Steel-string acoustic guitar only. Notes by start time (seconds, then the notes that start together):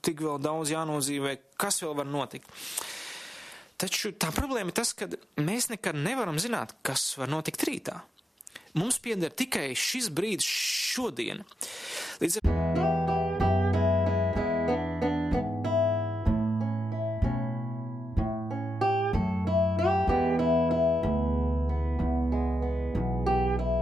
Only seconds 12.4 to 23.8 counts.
12.46 E2 E3 G#3 B3 E4
12.75 E4 G4
13.07 E4 G4
13.40 E2 E4 G4
13.73 G#3 E4
14.06 G#3 E4
14.33 E2 G#3
14.37 E4
14.68 B3 D4
15.02 B3 D4
15.31 E2 B3
15.64 E4
16.25 A2
16.61 C#4
16.92 E4
17.24 A2 C#4
18.18 A2
18.51 C#4
18.81 G4
19.13 A2 A4
19.47 E4
19.79 G4
20.08 E2 E3 G#3 B3 G4
20.39 E4
20.71 E4
21.03 E2
21.69 B3
21.99 E2
22.32 G#3
22.62 B3
22.95 E2
23.26 G4
23.59 E4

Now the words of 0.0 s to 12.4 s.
tik vēl daudz jānodzīvē, kas vēl var notikt. Taču tā problēma ir tas, ka mēs nekad nevaram zināt, kas var notikt rītā. Mums pieder tikai šis brīdis, šodien. Līdz